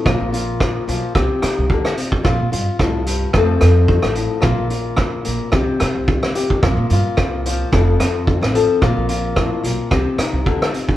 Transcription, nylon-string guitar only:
0.00 1.42 C4 medium
0.05 1.15 A#2 medium
0.05 0.31 F4 medium
0.33 0.87 F4 medium
0.88 1.12 F3 medium
0.88 1.15 F4 medium
1.15 1.70 C3 medium
1.15 2.22 G4 medium
1.42 2.22 D#4 medium
1.70 1.97 D3 medium
1.97 2.23 C3 medium
2.23 2.51 F4 medium
2.23 muted nylon-string guitar stroke medium
2.52 3.34 F4 medium
2.80 3.06 A2 medium
3.06 3.34 G2 medium
3.34 3.89 F2 medium
3.34 4.41 F3 medium
3.34 4.42 A3 medium
3.34 3.63 C4 medium
3.34 4.41 A4 medium
3.63 5.81 C4 medium
3.89 4.15 G2 medium
4.15 4.43 A2 medium
4.41 5.24 A#2 medium
4.41 4.69 F4 medium
4.71 5.53 F4 medium
4.98 muted nylon-string guitar stroke medium
5.25 5.52 A#2 medium
5.53 6.35 C3 medium
5.53 6.34 G4 medium
5.81 muted nylon-string guitar stroke medium
6.35 6.63 D#3 medium
6.35 6.60 G4 medium
6.63 7.73 A#2 medium
6.63 6.91 F4 medium
6.93 7.46 F4 medium
7.46 7.70 F3 medium
7.46 7.73 F4 medium
7.73 8.82 F2 medium
7.73 8.54 A4 medium
8.00 10.20 C4 medium
8.53 8.79 F3 medium
8.53 8.79 A4 medium
8.82 9.64 A#2 medium
8.82 9.08 F4 medium
9.09 9.92 F4 medium
9.37 9.65 A2 medium
9.66 9.92 A#2 medium
9.92 10.45 C3 medium
9.92 10.96 G4 medium
10.20 10.96 D#4 medium
10.46 10.72 D3 medium
10.72 10.96 C3 medium

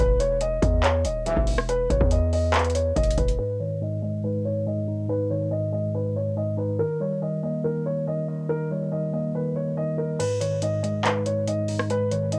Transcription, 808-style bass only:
0.00 0.60 E1 loud
0.62 1.06 E2 loud
1.05 1.35 D#1 loud
1.37 1.88 E1 loud
1.90 2.00 E1 loud
2.01 2.93 E2 loud
2.96 3.17 E1 loud
3.18 3.38 E1 loud

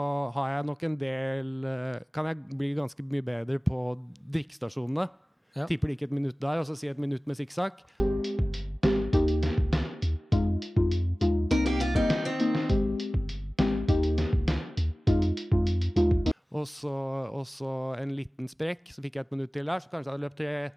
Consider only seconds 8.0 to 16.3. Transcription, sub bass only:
8.00 8.19 G#1 loud
8.39 8.76 G1 medium
8.84 9.08 G#1 loud
9.13 9.50 D#2 loud
9.58 9.82 C#2 medium
10.02 10.15 D#2 medium
10.32 10.57 F2 loud
10.76 11.13 F2 medium
11.21 11.46 D#2 loud
11.51 12.00 C2 loud
12.70 12.94 G#1 loud
13.14 13.51 G1 medium
13.59 13.83 G#1 loud
13.88 14.25 D#2 loud
14.33 14.57 C#2 medium
14.77 14.90 D#2 medium
15.07 15.32 F2 loud
15.52 15.89 F2 medium
15.96 16.21 D#2 loud
16.26 16.32 C2 loud

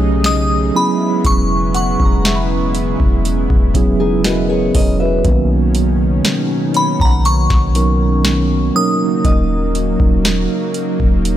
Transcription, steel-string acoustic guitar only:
4.00 4.24 D#4 medium
4.00 4.23 G#4 medium
4.24 4.49 F#4 medium
4.24 4.48 B4 medium
4.50 4.74 G#4 medium
4.50 4.73 C#5 medium
4.75 4.99 A#4 medium
4.75 4.99 D#5 medium
5.00 5.47 B4 medium
5.00 5.47 E5 medium

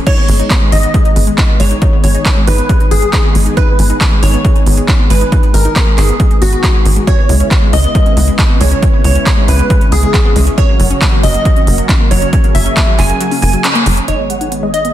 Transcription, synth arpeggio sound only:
0.07 0.13 D#4 loud
0.18 0.24 B3 medium
0.29 0.35 G#3 medium
0.40 0.50 D#4 medium
0.50 0.55 B3 medium
0.61 0.72 G#3 loud
0.72 0.79 D#4 medium
0.83 0.94 B3 medium
0.94 1.01 G#3 loud
1.05 1.12 D#4 medium
1.16 1.20 B3 medium
1.27 1.37 G#3 medium
1.38 1.42 D#4 medium
1.49 1.59 B3 loud
1.60 1.67 G#3 loud
1.71 1.78 D#4 medium
1.82 1.89 D#4 loud
1.93 2.00 B3 medium
2.04 2.11 G#3 medium
2.15 2.25 D#4 medium
2.26 2.30 B3 medium
2.37 2.47 G#3 medium
2.48 2.54 D#4 medium
2.58 2.69 B3 medium
2.69 2.76 G#3 loud
2.80 2.87 D#4 medium
2.91 2.95 B3 medium
3.02 3.13 G#3 medium
3.13 3.17 D#4 medium
3.24 3.34 B3 loud
3.35 3.42 G#3 loud
3.46 3.53 D#4 medium
3.57 3.64 D#4 loud
3.68 3.75 B3 medium
3.79 3.86 G#3 medium
3.90 4.00 D#4 medium
4.01 4.05 B3 medium
4.12 4.22 G#3 loud
4.23 4.30 D#4 medium
4.34 4.44 B3 medium
4.45 4.51 G#3 loud
4.56 4.62 D#4 medium
4.67 4.71 B3 medium
4.77 4.88 G#3 medium
4.99 5.10 B3 loud
5.10 5.17 G#3 loud
5.21 5.28 D#4 medium
5.32 5.39 D#4 loud
5.43 5.50 B3 medium
5.54 5.61 G#3 medium
5.65 5.75 D#4 medium
5.76 5.80 B3 medium
5.87 5.97 G#3 loud
5.98 6.05 D#4 medium
6.09 6.19 B3 medium
6.20 6.27 G#3 loud
6.31 6.38 D#4 medium
6.42 6.48 B3 medium
6.53 6.59 B4 medium
6.64 6.74 G#3 loud
6.75 6.79 G#5 medium
6.86 6.92 G#4 medium
6.96 7.01 G#3 medium
7.07 7.14 C#4 loud
7.18 7.25 B3 medium
7.29 7.36 G#3 medium
7.40 7.50 C#4 medium
7.51 7.55 B3 medium
7.62 7.72 G#3 loud
7.73 7.80 C#4 medium
7.84 7.94 B3 medium
7.95 8.02 G#3 loud
8.06 8.13 C#4 medium
8.17 8.21 B3 medium
8.28 8.38 G#3 medium
8.50 8.60 B3 loud
8.61 8.67 G#3 loud
8.72 8.78 C#4 medium
8.82 8.89 C#4 medium
8.93 9.00 B3 medium
9.04 9.11 G#3 medium
9.15 9.26 C#4 medium
9.26 9.30 B3 medium
9.37 9.47 G#3 loud
9.48 9.55 C#4 medium
9.59 9.69 B3 medium
9.70 9.77 G#3 loud
9.81 9.88 C#4 medium
9.92 9.96 B3 medium
10.03 10.13 G#3 medium
10.14 10.18 C#4 medium
10.25 10.35 B3 loud
10.36 10.43 G#3 loud
10.47 10.54 C#4 medium
10.58 10.65 C#4 loud
10.69 10.76 A#3 medium
10.80 10.86 F#3 medium
10.91 11.01 C#4 medium
11.02 11.06 A#3 medium
11.12 11.23 F#3 loud
11.23 11.30 C#4 medium
11.34 11.45 A#3 medium
11.45 11.52 F#3 loud
11.56 11.63 C#4 medium
11.67 11.71 A#3 medium
11.78 11.88 F#3 medium
11.89 11.93 C#4 medium
12.00 12.10 A#3 loud
12.11 12.18 F#3 loud
12.22 12.29 C#4 medium
12.33 12.40 C#4 loud
12.44 12.51 A#3 medium
12.55 12.62 F#3 medium
12.66 12.76 C#4 medium
12.77 12.81 A#3 medium
12.88 12.98 F#3 loud
12.99 13.05 C#4 medium
13.10 13.20 A#3 medium
13.21 13.27 F#3 loud
13.32 13.38 C#4 medium
13.42 13.46 A#3 medium
13.53 13.64 F#3 medium
13.64 13.68 C#4 medium
13.75 13.85 A#3 loud
13.86 13.93 F#3 loud
13.97 14.04 C#4 medium
14.08 14.15 D#4 medium
14.19 14.26 B3 medium
14.30 14.37 G#3 medium
14.41 14.51 D#4 medium
14.52 14.56 B3 medium
14.63 14.73 G#3 loud
14.74 14.81 D#4 medium
14.85 14.93 B3 medium

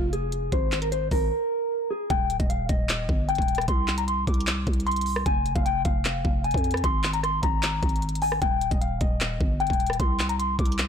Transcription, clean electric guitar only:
0.13 0.50 G#4 medium
0.52 0.80 C5 loud
0.82 0.91 A#4 medium
0.92 1.10 C5 medium
1.12 1.87 A#4 medium
1.91 2.09 G#4 medium
2.10 2.38 G5 loud
2.40 2.49 D#5 medium
2.50 2.68 F5 medium
2.69 3.25 D#5 medium
3.29 3.66 G5 medium
3.68 3.96 C6 loud
3.98 4.07 A#5 medium
4.08 4.26 C6 medium
4.27 4.83 D6 medium
4.87 5.24 C6 medium
5.26 5.54 G#5 loud
5.56 5.65 F5 medium
5.66 5.84 G5 medium
5.85 6.41 F5 medium
6.44 6.81 G#5 medium
6.84 7.12 C6 loud
7.13 7.23 A#5 medium
7.23 7.42 C6 medium
7.43 8.18 A#5 medium
8.22 8.40 G#5 medium
8.42 8.70 G5 loud
8.71 8.81 D#5 medium
8.81 8.99 F5 medium
9.01 9.57 D#5 medium
9.60 9.97 G5 medium
10.00 10.27 C6 loud
10.29 10.38 A#5 medium
10.39 10.57 C6 medium
10.59 10.88 D6 medium

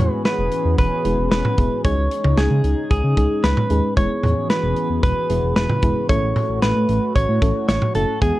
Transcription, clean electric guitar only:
0.00 0.22 C#5 loud
0.25 0.75 B4 loud
0.78 1.30 B4 medium
1.32 1.81 B4 loud
1.85 2.39 C#5 loud
2.38 2.90 G#4 medium
2.91 3.45 G#4 medium
3.44 3.93 B4 medium
3.97 4.50 C#5 loud
4.50 5.02 B4 medium
5.03 5.55 B4 medium
5.56 6.09 B4 loud
6.09 6.59 C#5 loud
6.62 7.15 B4 medium
7.16 7.67 C#5 loud
7.69 7.95 C#5 medium
7.95 8.21 A4 medium
8.22 8.39 G#4 medium

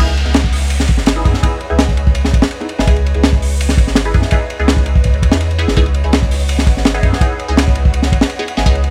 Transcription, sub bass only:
0.00 0.24 C#2 loud
0.26 0.90 C#2 medium
0.89 1.24 G#1 medium
1.25 1.33 F#2 medium
1.70 2.35 C#2 medium
2.33 2.42 G#1 loud
2.78 2.87 G#1 medium
2.87 3.13 C#2 loud
3.15 3.79 C#2 medium
3.77 4.12 G#1 medium
4.14 4.23 F#2 medium
4.59 5.24 C#2 medium
5.22 5.66 E2 medium
5.68 5.76 G#1 medium
5.77 6.03 C#2 loud
6.04 6.68 C#2 medium
6.67 7.02 G#1 medium
7.03 7.11 F#2 medium
7.49 8.14 C#2 medium
8.12 8.20 G#1 loud
8.57 8.65 G#1 medium
8.66 8.90 C#2 loud

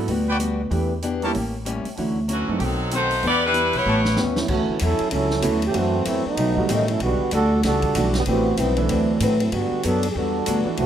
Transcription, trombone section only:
4.20 4.38 E3 medium
4.20 4.37 G3 medium
4.20 4.38 B3 medium
4.20 4.37 C#4 medium
4.39 4.50 G3 medium
4.39 4.50 B3 medium
4.39 4.49 C#4 medium
4.39 4.50 E4 medium
4.50 4.79 E3 medium
4.50 4.79 A3 medium
4.50 4.79 C#4 medium
4.50 4.79 F#4 loud
4.83 5.11 F#3 medium
4.83 5.11 C#4 medium
4.83 5.11 E4 medium
4.83 5.11 A4 loud
5.12 5.59 F#3 medium
5.12 5.59 C#4 medium
5.12 5.59 E4 medium
5.12 5.59 A4 loud
5.66 5.75 E3 medium
5.66 5.76 A3 medium
5.66 5.77 C#4 medium
5.66 5.77 G4 loud
5.76 6.07 E3 medium
5.76 6.06 A3 medium
5.76 6.05 C4 medium
5.76 6.08 F#4 loud
6.06 6.26 F#3 medium
6.06 6.26 A3 medium
6.06 6.26 C4 medium
6.06 6.26 E4 loud
6.27 6.67 F#3 medium
6.27 6.67 A3 medium
6.27 6.67 B3 medium
6.27 6.67 D#4 loud
6.70 6.89 D#3 medium
6.70 6.89 F#3 medium
6.70 6.88 A3 medium
6.70 6.88 C#4 medium
6.89 7.02 F#3 medium
6.89 7.01 A3 medium
6.89 7.01 C#4 medium
6.89 7.01 E4 medium
7.02 7.31 D3 medium
7.02 7.31 G3 medium
7.02 7.31 B3 medium
7.02 7.31 F#4 loud
7.33 7.62 G3 medium
7.33 7.62 D4 medium
7.33 7.62 F#4 loud
7.33 7.62 A4 loud
7.65 8.12 G3 medium
7.65 8.12 D4 medium
7.65 8.12 F#4 medium
7.65 8.12 A4 loud
8.16 8.21 D3 medium
8.16 8.22 F#3 medium
8.16 8.21 B3 medium
8.16 8.21 G4 medium
8.28 8.57 E3 medium
8.28 8.57 B3 medium
8.28 8.57 C4 medium
8.28 8.57 F#4 loud
8.59 8.78 G3 medium
8.59 8.78 B3 medium
8.59 8.77 C4 medium
8.59 8.78 E4 medium
8.78 9.20 F#3 medium
8.78 9.21 A3 medium
8.78 9.20 C4 medium
8.78 9.21 D4 medium
9.21 9.40 E3 medium
9.21 9.39 F#3 medium
9.21 9.39 A3 medium
9.21 9.39 C4 medium
9.40 9.53 F#3 medium
9.40 9.52 A3 medium
9.40 9.52 C4 medium
9.40 9.53 E4 medium
9.53 9.85 D3 medium
9.53 9.85 G3 medium
9.53 9.83 B3 medium
9.53 9.84 F#4 loud
9.84 10.10 F#3 medium
9.84 10.10 B3 medium
9.84 10.10 D4 medium
9.84 10.11 A4 loud
10.10 10.16 G#4 medium
10.15 10.66 G3 medium
10.15 10.66 D4 medium
10.15 10.66 F#4 medium
10.15 10.66 A4 loud
10.77 10.86 E3 medium
10.77 10.86 A3 medium
10.77 10.86 C4 medium
10.77 10.86 F#4 loud

